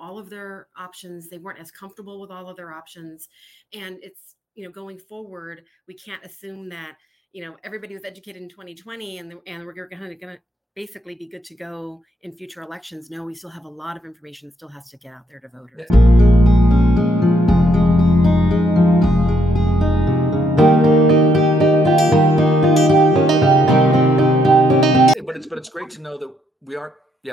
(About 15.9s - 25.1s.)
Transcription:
<<
  \new Staff \with { instrumentName = "Five-string banjo" } { \time 3/4 \key ees \mixolydian \tempo 4 = 116 r2. | r2. | r2. | g8 bes8 ees'8 g'8 ees'8 g'8 |
g8 bes8 ees'8 g'8 des'16 ees'16 g'8 | g8 c'8 ees'8 g'8 des'16 ees'16 g'8 | }
  \new Staff \with { instrumentName = "Steel-string acoustic guitar" } { \time 3/4 \key ees \mixolydian << { <aes aes'>8 aes8 aes'8 des'8 aes4 | aes'8 aes8 aes'8 ees'8 aes4 | aes'8 aes8 aes'8 ees'4. | <bes ees' g'>8 ees'8 g'8 g'8 g'8 f'16 g'16 |
r8 ees'8 f'16 g'16 g'4. | <ees c' ees' g'>8 c'8 g'8 ees'8 g'8 c'16 ees'16 | } \\ { bes,2~ bes,8 f8 | f,2~ f,8 f8 | f,2 c8 des8 | ees2. |
ees2 ees8 des8 | c2. | } >> }
  \new Staff \with { instrumentName = "Upright bass" } { \clef bass \time 3/4 \key ees \mixolydian bes,,2 r4 | f,,2 r4 | f,,2 r4 | r2. |
r2. | r2. | }
>>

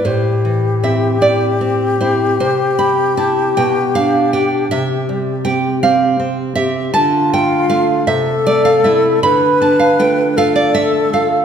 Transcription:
<<
  \new Staff \with { instrumentName = "Flute" } { \time 6/8 \key a \minor \tempo 4. = 52 g'2.~ | g'2.~ | g'2~ g'8 r8 | f'4. a'4. |
b'4. a'4. | }
  \new Staff \with { instrumentName = "Nylon-string guitar" } { \time 6/8 \key a \minor << { c''4 e''8 d''4 c''8 | c''8 b''8 a''8 g''8 f''8 g''8 | e''4 g''8 f''4 e''8 | a''8 g''8 f''8 e''8 d''16 f''16 e''8 |
b''8 a''16 f''16 g''8 f''16 d''16 e''8 f''8 | } \\ { a,8 e8 <c' e'>8 <c' e'>8 c'8 <c' e'>8 | c8 c'8 <c' e'>8 b,8 d'8 <d' g'>8 | c8 g8 <c' g'>8 <c' g'>8 c'8 <c' g'>8 | d8 a8 <a f'>8 c8 a8 <a e'>8 |
d8 d'8 <a f'>8 <a f'>8 a8 <a f'>8 | } >> }
>>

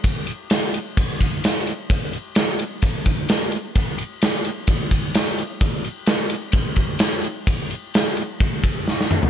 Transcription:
\new DrumStaff \with { instrumentName = "Drums" } \drummode { \time 4/4 \tempo 4 = 129 <bd cymr>8 cymr8 <cymr sn>8 cymr8 <bd cymr>8 <bd cymr>8 <cymr sn>8 cymr8 | <bd cymr>8 cymr8 <cymr sn>8 cymr8 <bd cymr>8 <bd cymr>8 <cymr sn>8 cymr8 | <bd cymr>8 cymr8 <cymr sn>8 cymr8 <bd cymr>8 <bd cymr>8 <cymr sn>8 cymr8 | <bd cymr>8 cymr8 <cymr sn>8 cymr8 <bd cymr>8 <bd cymr>8 <cymr sn>8 cymr8 |
<bd cymr>8 cymr8 <cymr sn>8 cymr8 <bd cymr>8 <bd cymr>8 sn16 sn16 toml16 tomfh16 | }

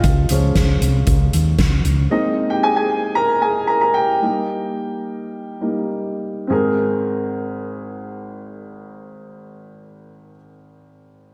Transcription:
<<
  \new Staff \with { instrumentName = "Upright piano" } { \time 4/4 \key aes \major \tempo 4 = 105 <f' f''>2~ <f' f''>8 r4. | <ees' ees''>8. <g' g''>16 <aes' aes''>16 <aes' aes''>8. <bes' bes''>8 <aes' aes''>8 <bes' bes''>16 <bes' bes''>16 <g' g''>8~ | <g' g''>2. r4 | <c' aes' bes'>1~ |
<c' aes' bes'>1 | }
  \new Staff \with { instrumentName = "Upright piano" } { \time 4/4 \key aes \major r8 <f aes des'>8 r2. | <aes bes c'>1 | <g bes ees'>2~ <g bes ees'>8 <g bes ees'>8 r4 | aes,,1~ |
aes,,1 | }
  \new Staff \with { instrumentName = "Fretless electric bass" } { \clef bass \time 4/4 \key aes \major des,8 des,8 des,8 c,8 des,8 ees,8 des,8 des,8 | r1 | r1 | r1 |
r1 | }
  \new DrumStaff \with { instrumentName = "Drums" } \drummode { \time 4/4 <hh bd>8 hh8 <hh bd sn>8 hh8 <hh bd>8 hh8 <hh bd sn>8 hh8 | r4 r4 r4 r4 | r4 r4 r4 r4 | r4 r4 r4 r4 |
r4 r4 r4 r4 | }
>>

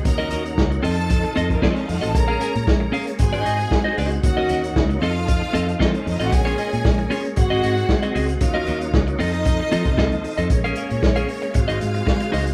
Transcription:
<<
  \new Staff \with { instrumentName = "String section" } { \time 4/4 \key bes \minor \tempo 4 = 115 <bes' bes''>4 r8 <a' a''>8~ \tuplet 3/2 { <a' a''>4 r16 <bes bes'>16 <c' c''>16 <des' des''>16 <ees' ees''>16 <f' f''>16 <ges' ges''>16 <a' a''>16 } | <bes' bes''>4. r8 <aes' aes''>4. r8 | <ges' ges''>4 r8 <f' f''>4. \tuplet 3/2 { <bes bes'>16 <c' c''>16 <des' des''>16 <ees' ees''>16 <f' f''>16 <ges' ges''>16 } | <aes' aes''>4. r8 <ges' ges''>4. r8 |
<f' f''>4 r8 <ees' ees''>2 r8 | <des' des''>2 <f' f''>2 | }
  \new Staff \with { instrumentName = "Clean electric guitar" } { \time 4/4 \key bes \minor r16 <des' ges' bes' ees''>16 <des' ges' bes' ees''>16 r8. <c' f' a' ees''>16 r8. <c' f' a' ees''>16 r16 <c' f' a' ees''>8 r16 <c' f' a' ees''>16 | r16 <des' aes' bes' f''>16 <des' aes' bes' aes''>16 r8. <des' aes' bes' f''>16 r8 <ees' ges' c'' ees''>16 <ees' ges' c'' ees''>16 r8 <ees' ges' c'' ees''>16 <ees' ges' c'' ees''>8 | r16 <des' ges' bes' ees''>16 <des' ges' bes' ees''>16 r8. <c' f' a' ees''>16 r8. <c' f' a' ees''>16 r16 <c' f' a' ees''>16 r8 <c' f' a' ees''>16 | r16 <des' f' aes' des''>16 <des' f' aes' ees''>16 r8. <des' f' aes' des''>16 r8 <c' ges' aes' ees''>16 <c' ges' aes' ees''>16 r8 <c' ges' aes' ees''>16 <c' ges' aes' ees''>16 r16 |
r16 <des' ges' bes' ees''>16 <des' ges' bes' ees''>16 r8. <c' f' a' ees''>16 r8. <c' f' a' ees''>16 r16 <c' f' a' ees''>16 r8 <c' f' a' ees''>16 | r16 <des' aes' bes' f''>16 <des' aes' bes' f''>16 r8 <des' aes' bes' f''>16 r8. <ees' ges' c'' ees''>16 r4 <ees' ges' c'' ees''>16 r16 | }
  \new Staff \with { instrumentName = "Tonewheel organ" } { \time 4/4 \key bes \minor ges'4. a'2~ a'8 | des'2 ges'2~ | ges'4. a'2~ a'8 | des'2 ges'2 |
ges4. a'2~ a'8 | des'2 c'2 | }
  \new Staff \with { instrumentName = "Tonewheel organ" } { \time 4/4 \key bes \minor << { <ees des'>4. <f ees'>2~ <f ees'>8 | bes2 c'2 | <ees des'>4. <f ees'>2~ <f ees'>8 | bes2 c'2 |
<ees des'>4. <f ees'>2~ <f ees'>8 | bes2 aes2 | } \\ { bes4. c'2~ c'8 | aes1 | bes4. c'2~ c'8 | aes1 |
bes4. c'2~ c'8 | aes2 ges2 | } >> }
  \new Staff \with { instrumentName = "Fingered electric bass" } { \clef bass \time 4/4 \key bes \minor ees,8 ees,8 des,8 f,4 f,8 f16 r16 f,16 a,,16 | bes,,8 r16 bes,16 bes,,8 r8 aes,,16 aes,,16 aes,8 r8 des,8 | ees,8 ees,8 des,8 f,4 f,8 f16 r16 f,16 a,,16 | bes,,8 r16 bes,16 bes,,8 r8 aes,,16 aes,,16 aes,8 r8 des,8 |
ees,8 ees,8 des,8 f,4 f16 c16 c,16 ees,16 r16 f,16 | bes,,8 r16 bes,16 bes,,8 r8 aes,,16 aes,,16 aes,8 r8 des,8 | }
  \new DrumStaff \with { instrumentName = "Drums" } \drummode { \time 4/4 <hh bd>16 hh16 hh16 hh16 <bd sn>16 hh16 hho16 hh16 <hh bd>16 hh16 hh16 <hh bd>16 <bd sn>16 hh16 <hho sn>16 hh16 | <hh bd>8 hh16 hh16 <bd sn>8 hho16 hh16 <hh bd>16 hh16 hh16 hh16 <bd sn>8 hho16 hh16 | <hh bd>8 hh16 hh16 <bd sn>16 hh16 hho16 hh16 <hh bd>8 hh16 hh16 <bd sn>16 hh16 hho16 hh16 | <hh bd>16 hh16 hh16 hh16 <bd sn>16 hh16 hho16 hh16 <hh bd>8 hh16 hh16 <bd sn>16 hh16 hho16 hh16 |
<hh bd>8 hh16 hh16 <bd sn>16 hh16 hho16 hh16 <hh bd>8 hh16 <hh bd>16 <bd sn>16 hh16 hho16 hh16 | <hh bd>16 hh16 hh16 hh16 <bd sn>16 hh16 hho16 hh16 <hh bd>16 hh16 hh16 hh16 <bd sn>16 hh16 <hho sn>16 hh16 | }
>>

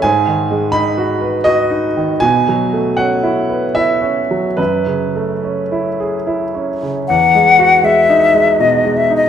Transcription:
<<
  \new Staff \with { instrumentName = "Flute" } { \time 3/4 \key e \major \tempo 4 = 78 r2. | r2. | r2. | fis''4 e''4 dis''8 e''16 dis''16 | }
  \new Staff \with { instrumentName = "Grand piano" } { \time 3/4 \key e \major gis''4 b''4 dis''4 | gis''4 fis''4 e''4 | b'2~ b'8 r8 | r2. | }
  \new Staff \with { instrumentName = "Grand piano" } { \time 3/4 \key e \major \tuplet 3/2 { gis,8 dis8 gis8 dis'8 fis'8 b'8 fis'8 dis'8 dis8 } | \tuplet 3/2 { b,8 fis8 a8 cis'8 e'8 b'8 e'8 cis'8 fis8 } | \tuplet 3/2 { fis,8 cis8 a8 cis'8 e'8 gis'8 e'8 cis'8 cis8 } | \tuplet 3/2 { e,8 gis8 fis'8 gis8 dis'8 gis8 b,8 gis8 dis'8 } | }
>>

